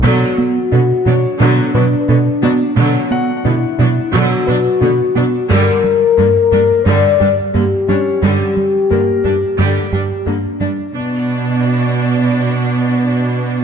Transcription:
X:1
M:4/4
L:1/8
Q:1/4=88
K:Bm
V:1 name="Grand piano"
z3 c4- c- | c [Ff]6 z | z3 _B4 [Cc]- | [Cc]2 [_B,_B]6 |
z8 |]
V:2 name="French horn section"
F4 D4 | D2 E2 F4 | _B4 d2 G2 | G4 G2 D2 |
B,8 |]
V:3 name="Synth arpeggio sound"
B, z D D B, B D F | B, z D D B, B D F | G, z _B, B, G, G B, D | G, z _B, B, G, G B, D |
z8 |]
V:4 name="Viola section" clef=bass
[D,F,] z [D,B,] [F,D] [D,F,] [F,D] [D,B,] [F,D] | [D,F,] z [D,B,] [F,D] [D,F,] [F,D] [D,B,] [F,D] | [D,G,] z [D,_B,] [G,D] [D,G,] [G,D] [D,B,] [G,D] | [D,G,] z [D,_B,] [G,D] [D,G,] [G,D] [D,B,] [G,D] |
D8 |]
V:5 name="Analog synth bass" clef=bass
B,, B, B,, B,, B,, B,, B,, B, | B,, B, B,, B,, B,, B,, B,, B, | G,, G, G,, G,, G,, G,, G,, G, | G,, G, G,, G,, G,, G,, G,, G, |
z8 |]
V:6 name="Cello section" clef=bass
B,, z B,, B,, B,, B,, B,, B,, | B,, z B,, B,, B,, B,, B,, B,, | G,, z G,, G,, G,, G,, G,, G,, | G,, z G,, G,, G,, G,, G,, G,, |
B,,8 |]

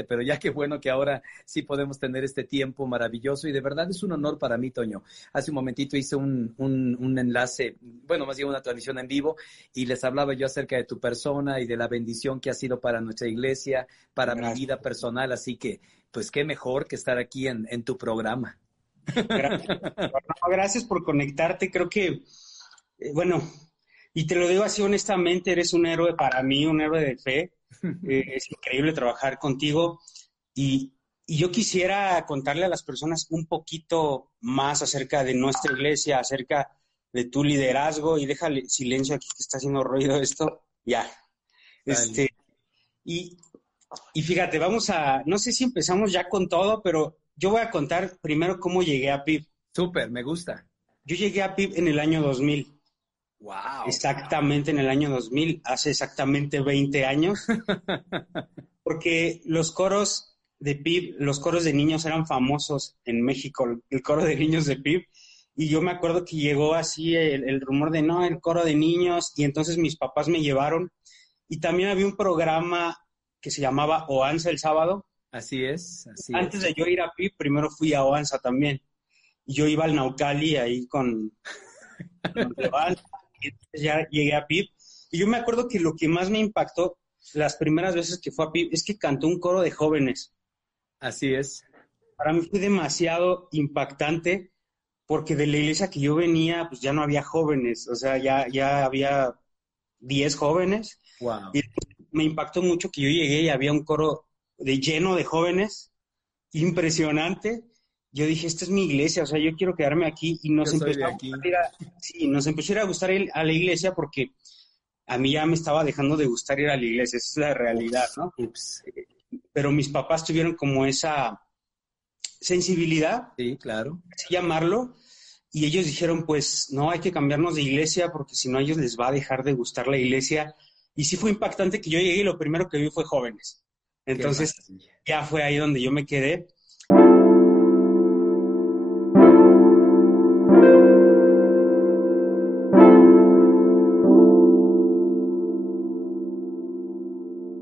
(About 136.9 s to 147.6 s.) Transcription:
X:1
M:4/4
L:1/16
Q:"Swing 16ths" 1/4=67
K:F
V:1 name="Synth keys"
[G,CEFA]6 z4 [G,CEFA]4- [G,CEFA] z | [G,CEFBc]6 z4 [G,CEFA]4- [G,CEFA] z | [G,CEFA]16 |]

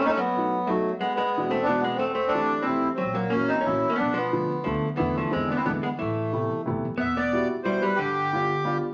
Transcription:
X:1
M:3/4
L:1/16
Q:"Swing" 1/4=181
K:Am
V:1 name="Accordion"
z/2 ^D/2 ^C B,6 A,3 z | B,2 B,4 C2 D2 B,2 | C2 C2 D4 E3 z | C2 ^A,2 ^C2 ^D2 E3 C |
D2 B,6 A,3 z | B,2 A,2 C2 D E D2 B,2 | A,8 z4 | [K:Em] e2 d4 z2 c2 B2 |
G8- G2 z2 |]
V:2 name="Hollow-body jazz guitar"
z/2 B,/2 A, ^F,6 F,3 z | ^G,2 G,4 A,2 B,2 G,2 | A,2 A,2 A,4 C3 z | ^F,2 F,2 ^A,2 C2 ^C3 A, |
B,2 F,6 F,3 z | E,2 F,2 ^G,2 B, C B,2 G,2 | E,8 z4 | [K:Em] B,2 B,4 z2 G,2 G,2 |
D,8- D,2 z2 |]
V:3 name="Upright piano"
z4 [^F,A,B,^D]2 z2 [F,A,B,D]2 z2 | z4 [B,,E,^G,B,D]2 z2 [B,,E,G,B,D]2 z2 | z4 [E,G,A,C]2 z2 [E,G,A,C]2 z2 | z4 [E,^F,^A,^C]2 z2 [E,F,A,C]2 z2 |
z4 [D,F,A,B,]2 z2 [D,F,A,B,]2 z2 | [D,E,A,B,]4 [D,E,^G,B,]2 z2 [D,E,G,B,]2 z2 | z4 [C,E,A,B,]2 z2 [C,E,A,B,]2 z2 | [K:Em] z4 [G,B,EF]2 z2 [G,B,EF]2 z2 |
z4 [G,B,D=F]2 z2 [G,B,DF]2 z2 |]
V:4 name="Upright bass" clef=bass
z12 | z12 | z12 | ^A,,,8 A,,,2 z2 |
B,,,8 D,,2 z2 | E,,4 E,,4 E,,2 z2 | A,,,8 G,,,2 E,,,2 | [K:Em] E,,,8 z4 |
G,,,8 z4 |]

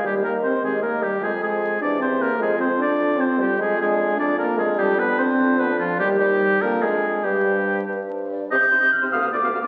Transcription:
X:1
M:6/8
L:1/16
Q:3/8=100
K:Fdor
V:1 name="Flute"
z2 e6 e4 | c2 c4 c2 c4 | c2 c6 c4 | [K:Cm] z2 d6 d4 |
d2 d6 d4 | z2 c4 d2 d4 | z2 c4 =B2 c2 d2 | g'4 f'2 e'2 d'4 |]
V:2 name="Oboe"
G2 B2 c2 A2 B2 G2 | A2 A4 d2 c2 B2 | A2 c2 d4 c2 G2 | [K:Cm] A2 A4 d2 B2 A2 |
G2 =B2 c4 B2 F2 | G2 G4 B2 A4 | G6 z6 | e e c e z c f f d f f z |]
V:3 name="Clarinet"
z2 G6 G4 | F2 F4 G2 G4 | F2 F6 F4 | [K:Cm] z2 D6 D4 |
D2 D6 D4 | z2 E4 D2 D4 | z2 D4 D2 D4 | G G E G z E G G F G G F |]
V:4 name="French horn"
G,2 B,2 C2 A,2 B,2 G,2 | A,2 A,4 D2 C2 B,2 | A,2 C2 D4 C2 G,2 | [K:Cm] A,2 A,4 D2 B,2 A,2 |
G,2 =B,2 C4 B,2 F,2 | G,2 G,4 B,2 A,4 | G,6 z6 | C C C C z C =B, B, B, B, B, B, |]
V:5 name="Bassoon" clef=bass
E,,4- E,, z E,,4- E,, z | F,,4- F,, z =E,,4- E,, z | F,,4- F,, z F,,4- F,, z | [K:Cm] F,,4- F,, z F,,4- F,, z |
F,,4- F,, z F,,4- F,, z | E,,4- E,, z F,,4- F,, z | G,,4- G,, z G,,4- G,, z | C, C, C, C, z C, D,, D,, D,, D,, D,, D,, |]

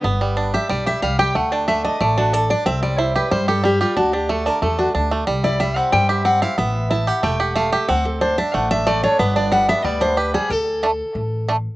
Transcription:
X:1
M:4/4
L:1/8
Q:1/4=184
K:G
V:1 name="Steel-string acoustic guitar"
z3 e d e =f g | f g e _e d F A d | e d c B c A G =F | F G A _B A F z2 |
z d e f g e f =f | e2 a f g f =f e | f A c e f e d ^c | B d f e d c B _A |
A6 z2 |]
V:2 name="Five-string banjo"
B, G, D G G, G G, G | A, D A, D A, D D D | C G, E G G, G G, G | D D A, D A, D D A, |
G, E G, C G, G C E | B,2 E G A, G A, G | C2 D D A, D A, D | B, D G, B, G, D G G, |
z2 [A,D] z3 [A,D] z |]
V:3 name="Upright bass" clef=bass
G,,,4 B,,,2 C,,2 | D,,4 A,,,4 | C,,4 G,,4 | D,,4 E,,2 D,,2 |
C,,4 G,,4 | A,,,4 E,,,4 | D,,4 A,,,4 | G,,,4 D,,4 |
D,,4 A,,,4 |]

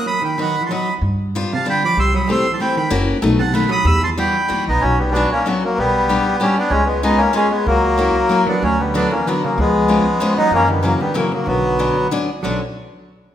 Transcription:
X:1
M:3/4
L:1/16
Q:"Swing" 1/4=189
K:Em
V:1 name="Bandoneon"
[b^d']2 [gb]2 [fb]3 [ac'] [bd']3 z | z6 [=fa]2 [gb]2 [bd']2 | [c'e']2 [b^d']2 [c'e']3 [ac'] [gb]2 [gb]2 | z6 [fa]2 [fb]2 [b^d']2 |
[be']2 [ac']2 [gb]6 [B,^D]2 | [K:Bm] [F,C]2 [G,B,]2 [B,D]2 [^A,C]2 [F,B,]2 [F,A,]2 | [G,B,]8 [G,C]2 [B,D]2 | [^G,C]2 [G,B,]2 [B,^D]2 [^A,C]2 [G,C]2 [G,B,]2 |
[F,^A,]8- [F,A,]2 [B,D]2 | [F,C]2 [G,B,]2 [B,D]2 [^A,C]2 [F,B,]2 [F,A,]2 | [^G,B,]8- [G,B,]2 [B,^D]2 | [^A,C]2 [G,B,]2 [F,A,]2 [G,B,]2 [F,A,]2 [F,A,]2 |
[F,B,]8 z4 | D2 z8 z2 |]
V:2 name="Steel-string acoustic guitar"
z4 [F,B,^DF]2 z2 [F,B,DF]2 z2 | z4 [G,B,D=F]2 z2 [G,B,DF]2 z2 | z4 [A,CEG]2 z2 [A,CEG]2 z2 | [^A,^CEF]4 [=A,B,^DF]2 z2 [A,B,DF]2 z2 |
z4 [G,B,EF]2 z2 [G,B,EF]2 z2 | [K:Bm] z4 [F,B,CDF]2 z2 [F,B,CDF]2 z2 | z4 [G,B,DFG]2 z2 [G,B,DFG]2 z2 | z4 [^G,B,C^E^G]2 z2 [G,B,CEG]2 z2 |
z4 [F,^A,CEF]2 z2 [F,A,CEF]2 z2 | z4 [D,F,B,DF]2 z2 [D,F,B,DF]2 z2 | z4 [^E,^G,B,C^E]2 z2 [E,G,B,CE]2 z2 | z4 [E,F,^A,CE]2 z2 [E,F,A,CE]2 z2 |
z4 [D,F,B,CD]2 z2 [D,F,B,CD]2 z2 | [D,F,B,C]2 z8 z2 |]
V:3 name="Hollow-body jazz guitar" clef=bass
F,2 ^D,2 D,3 E, F,3 z | z6 C,2 D,2 =F,2 | G,2 F,2 G,3 E, E,2 ^D,2 | z6 C,2 ^D,2 F,2 |
G,2 E,2 E,6 z2 | [K:Bm] z12 | z12 | z12 |
z8 z2 F,2 | F,2 D,2 F,2 E,2 D,2 C,2 | ^E,8- E,2 F,2 | E,2 D,2 C,2 D,2 C,2 C,2 |
D,8 z4 | F,2 z8 z2 |]
V:4 name="Upright bass" clef=bass
z12 | G,,8 z4 | C,,8 z4 | F,,,4 B,,,8 |
E,,8 ^D,,2 B,,,2 | [K:Bm] B,,,8 z4 | B,,,8 z4 | C,,8 z4 |
C,,8 z4 | D,,8 z4 | C,,8 z4 | F,,8 z4 |
B,,,8 z4 | B,,,2 z8 z2 |]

